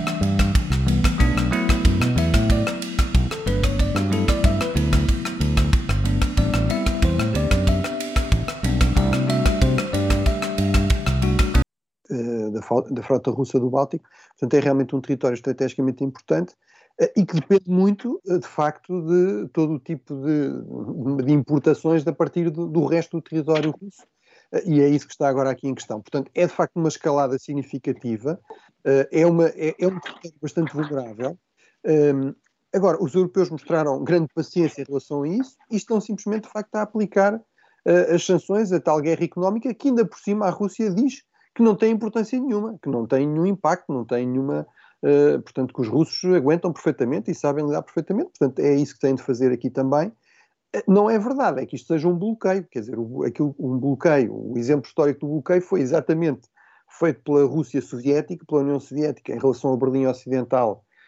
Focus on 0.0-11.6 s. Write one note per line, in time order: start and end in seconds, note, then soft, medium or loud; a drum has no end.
0.00 0.67 E3 medium
0.00 0.68 G3 medium
0.00 0.68 A3 medium
0.00 0.68 D4 medium
0.00 0.21 E5 medium
0.07 cross-stick medium
0.21 0.50 G2 medium
0.21 ride medium
0.39 kick medium
0.39 cross-stick medium
0.39 ride medium
0.55 kick loud
0.55 ride medium
0.70 0.99 C2 medium
0.70 cross-stick medium
0.86 1.14 E3 medium
0.86 1.15 G3 medium
0.86 1.15 A3 medium
0.86 1.15 B3 medium
0.86 ride medium
1.04 kick medium
1.04 cross-stick medium
1.04 ride medium
1.18 1.34 B1 medium
1.18 1.47 F#3 medium
1.18 1.47 A3 medium
1.18 1.47 B3 medium
1.18 1.47 D4 loud
1.18 kick medium
1.18 ride medium
1.35 1.49 B1 medium
1.35 cross-stick medium
1.51 2.07 F#3 medium
1.51 2.07 A3 medium
1.51 2.07 B3 medium
1.51 2.08 E4 loud
1.51 ride soft
1.69 muted fingered electric bass stroke soft
1.69 kick medium
1.69 cross-stick medium
1.69 ride medium
1.85 1.99 F#2 medium
1.85 kick loud
1.85 ride medium
2.00 2.14 B2 medium
2.00 cross-stick medium
2.16 2.31 E2 medium
2.16 3.27 F#3 medium
2.16 3.27 A3 medium
2.16 3.28 B3 medium
2.16 3.28 E4 medium
2.16 2.49 E5 medium
2.16 ride medium
2.34 2.62 A2 medium
2.34 kick medium
2.34 cross-stick medium
2.34 ride medium
2.50 2.70 D5 medium
2.50 kick medium
2.50 ride medium
2.67 cross-stick medium
2.82 ride medium
2.99 kick medium
2.99 cross-stick medium
2.99 ride medium
3.14 3.29 B1 medium
3.14 kick loud
3.14 ride medium
3.31 3.46 A4 medium
3.31 cross-stick medium
3.46 3.89 G1 medium
3.46 4.02 F#3 medium
3.46 4.02 A3 medium
3.46 4.02 B3 medium
3.46 4.03 D4 medium
3.46 3.63 B4 medium
3.46 ride medium
3.63 3.79 C#5 medium
3.63 kick medium
3.63 cross-stick medium
3.63 ride medium
3.79 3.96 D5 medium
3.79 kick medium
3.79 ride medium
3.95 4.23 G2 medium
3.95 4.12 F#4 medium
3.95 cross-stick medium
4.10 4.66 F#3 medium
4.10 4.66 A3 medium
4.10 4.67 B3 medium
4.10 4.67 E4 medium
4.10 4.28 A4 medium
4.10 ride medium
4.28 4.44 D5 medium
4.28 kick medium
4.28 cross-stick medium
4.28 ride medium
4.44 4.58 G2 medium
4.44 4.60 E5 loud
4.44 kick loud
4.44 ride medium
4.59 4.70 B4 medium
4.59 muted fingered electric bass stroke soft
4.59 cross-stick medium
4.74 5.04 D2 medium
4.74 5.86 F#3 medium
4.74 5.86 A3 medium
4.74 5.86 B3 medium
4.74 5.87 E4 medium
4.74 ride medium
4.93 kick medium
4.93 cross-stick medium
4.93 ride medium
5.09 kick medium
5.09 ride soft
5.25 cross-stick medium
5.40 5.69 D2 medium
5.40 ride medium
5.57 kick medium
5.57 cross-stick medium
5.57 ride soft
5.73 kick loud
5.73 ride soft
5.89 6.17 G1 medium
5.89 cross-stick medium
6.04 6.32 F#3 medium
6.04 6.33 A3 medium
6.04 6.33 B3 medium
6.04 6.33 D4 medium
6.04 ride medium
6.22 kick medium
6.22 cross-stick medium
6.22 ride medium
6.37 6.52 A1 medium
6.37 6.65 G3 medium
6.37 6.65 B3 medium
6.37 6.65 C4 medium
6.37 6.66 D4 medium
6.37 6.69 D5 medium
6.37 kick medium
6.37 ride medium
6.54 6.68 A1 medium
6.54 cross-stick medium
6.69 7.25 G3 medium
6.69 7.25 B3 medium
6.69 7.25 C4 medium
6.69 7.26 E4 medium
6.69 7.02 E5 loud
6.69 ride medium
6.86 muted fingered electric bass stroke soft
6.86 kick medium
6.86 cross-stick medium
6.86 ride medium
7.02 7.17 E2 medium
7.02 7.35 C5 medium
7.02 kick loud
7.02 ride medium
7.18 7.33 A2 medium
7.18 cross-stick medium
7.33 7.49 D2 medium
7.33 8.45 B3 medium
7.33 8.45 C4 medium
7.33 8.45 D4 medium
7.33 8.45 G4 medium
7.33 7.67 D5 medium
7.33 ride medium
7.51 7.79 F#2 medium
7.51 kick medium
7.51 cross-stick medium
7.51 ride medium
7.67 8.61 E5 medium
7.67 kick medium
7.67 ride medium
7.84 cross-stick medium
8.00 ride medium
8.16 kick medium
8.16 cross-stick medium
8.16 ride medium
8.32 8.46 A1 medium
8.32 kick loud
8.32 ride medium
8.48 cross-stick medium
8.63 8.92 B1 medium
8.63 8.92 G3 medium
8.63 8.92 B3 medium
8.63 8.92 C4 medium
8.63 8.93 D4 medium
8.63 ride medium
8.81 kick medium
8.81 cross-stick medium
8.81 ride medium
8.95 9.11 C2 loud
8.95 9.24 G3 medium
8.95 9.24 A3 medium
8.95 9.24 D4 medium
8.95 9.24 E4 medium
8.95 9.29 D5 medium
8.95 kick medium
8.95 ride medium
9.12 9.41 C3 medium
9.12 cross-stick medium
9.27 9.83 G3 medium
9.27 9.84 A3 medium
9.27 9.84 D4 medium
9.27 9.84 F#4 medium
9.27 9.61 E5 loud
9.27 ride medium
9.46 kick medium
9.46 cross-stick medium
9.46 ride medium
9.62 9.76 C3 medium
9.62 9.93 C5 medium
9.62 kick loud
9.62 ride medium
9.77 muted fingered electric bass stroke soft
9.77 cross-stick medium
9.93 10.22 G2 medium
9.93 11.04 G3 medium
9.93 11.04 A3 medium
9.93 11.04 D4 medium
9.93 11.05 G4 medium
9.93 10.25 D5 medium
9.93 ride medium
10.10 kick medium
10.10 cross-stick medium
10.10 ride medium
10.26 11.19 E5 medium
10.26 kick medium
10.26 ride medium
10.42 cross-stick medium
10.58 10.87 G2 medium
10.58 ride medium
10.74 kick medium
10.74 cross-stick medium
10.74 ride medium
10.90 kick loud
10.90 ride medium
11.06 11.35 C2 medium
11.06 cross-stick medium
11.22 11.50 G3 medium
11.22 11.50 A3 medium
11.22 11.51 D4 medium
11.22 11.51 F#4 medium
11.22 ride medium
11.39 kick medium
11.39 cross-stick medium
11.39 ride medium
11.54 11.62 B1 medium
11.54 11.62 F#3 medium
11.54 11.62 A3 medium
11.54 11.62 B3 medium
11.54 11.62 D4 medium
11.54 kick medium
11.54 ride medium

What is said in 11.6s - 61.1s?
eh, da, frota russa do Báltico. Portanto, é realmente um território estrategicamente importante eh, e que depende muito, eh, de facto, de todo o tipo de, de importações a partir do, do, resto do território russo. E é isso que está agora aqui em questão. Portanto, é de facto uma escalada significativa, é, uma, é, é um território bastante vulnerável. Ehm, agora, os europeus mostraram grande paciência em relação a isso e estão simplesmente, de facto, a aplicar as sanções, a tal guerra económica, que ainda por cima a Rússia diz que não tem importância nenhuma, que não tem nenhum impacto, não tem nenhuma. Uh, portanto, que os russos aguentam perfeitamente e sabem lidar perfeitamente. Portanto, é isso que têm de fazer aqui também. Uh, não é verdade, é que isto seja um bloqueio. Quer dizer, aquilo, um bloqueio, o exemplo histórico do bloqueio foi exatamente feito pela Rússia Soviética, pela União Soviética, em relação a Berlim Ocidental